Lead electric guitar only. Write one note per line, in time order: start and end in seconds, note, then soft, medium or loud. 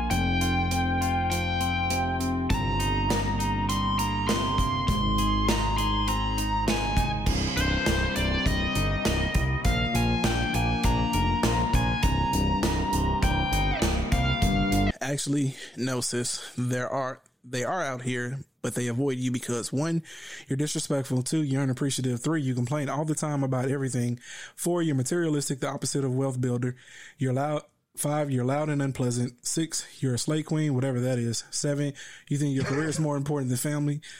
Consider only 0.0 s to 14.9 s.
0.10 1.29 G5 medium
1.30 2.16 G5 medium
2.50 3.66 A#5 medium
3.69 3.97 C6 medium
3.99 4.27 A#5 medium
4.28 4.86 C6 medium
4.87 5.49 C6 medium
5.49 5.77 A#5 medium
5.77 6.08 C6 medium
6.08 6.64 A#5 medium
6.70 7.10 G#5 medium
7.57 8.16 C5 medium
8.16 8.44 D5 medium
8.47 9.65 D#5 medium
9.65 9.96 F5 medium
9.95 10.25 G#5 medium
10.25 10.54 G5 medium
10.55 10.85 G#5 medium
10.85 11.75 A#5 medium
11.75 12.03 G#5 medium
12.03 13.23 A#5 medium
13.23 13.79 G5 medium
14.12 14.91 F5 medium